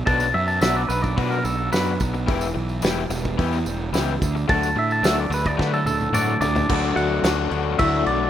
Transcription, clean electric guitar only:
0.07 A5
0.34 E5
0.48 A5
0.62 E5
0.76 D5
0.89 B4
1.02 D5
1.17 B4
1.30 A#4
1.44 A4
1.73 B4
4.50 A5
4.79 E5
4.92 A5
5.06 E5
5.20 D5
5.34 B4
5.46 D5
5.59 B4
5.74 A4
5.86 A4
6.14 A4 D5
6.41 D5
6.96 F#5
7.79 E5
8.07 D5

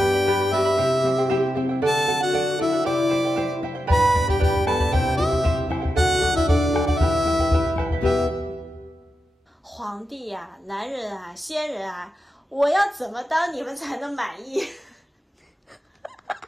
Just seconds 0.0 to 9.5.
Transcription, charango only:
0.00 B4 D5 G5 B5
0.13 B4 D5 B5
0.27 G4 B4 D5 G5 B5
0.52 B4 D5 G5 B5
0.65 B4 D5 B5
0.77 E4 G4 C5 E5 G5
1.05 E4 C5 E5 G5
1.18 E4 C5 G5
1.30 E4 G4 C5 E5 G5
1.55 E4 C5 E5 G5
1.69 E4 C5 G5
1.82 A4 D5 F#5
2.08 A4 D5 F#5
2.20 D5 F#5
2.33 A4 D5 F#5
2.59 A4 D5 F#5
2.72 D5 F#5
2.84 E4 G4 C5 E5 G5
3.10 E4 C5 E5 G5
3.25 E4 C5 G5
3.36 E4 G4 C5 E5 G5
3.63 E4 C5 E5 G5
3.75 E4 C5 G5
3.87 G4 B4 D5 G5 B5
4.14 B4 D5 G5 B5
4.28 B4 D5 B5
4.40 G4 B4 D5 G5 B5
4.67 B4 D5 G5 B5
4.80 B4 D5 B5
4.92 E4 G4 C5 E5 G5
5.18 E4 C5 E5 G5
5.31 E4 C5 G5
5.44 E4 G4 C5 E5 G5
5.69 E4 C5 E5 G5
5.82 E4 C5 G5
5.96 A4 D5 F#5
6.20 A4 D5 F#5
6.35 D5 F#5
6.49 A4 D5 F#5
6.74 A4 D5 F#5
6.88 D5 F#5
7.01 E4 G4 B4 E5 G5
7.26 E4 B4 E5 G5
7.40 E4 B4 G5
7.54 E4 G4 B4 E5 G5
7.79 E4 B4 E5 G5
7.92 E4 B4 G5
8.03 E4 G4 B4 E5 G5

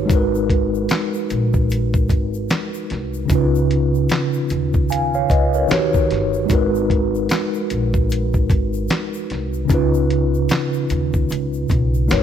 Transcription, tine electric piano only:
Already playing: D#3 D#4 F#4 G4 B4 C#5
0.05 G#3 D#4
0.10 F#4 A#4
0.15 B4
3.26 C#3 C#4
3.30 D#4 F4
3.35 B4
4.90 F5 G#5
5.15 C#5 F5
5.30 B4 D#5
5.55 A#4 C#5
5.68 D#3 D#4 F#4 G4 B4
5.73 C#5
6.46 G#3 D#4
6.50 F#4 A#4
6.55 B4
9.65 C#3 C#4
9.70 D#4 F4
9.75 B4
12.08 G#3 D#4 F#4 A#4 B4
12.12 C#5

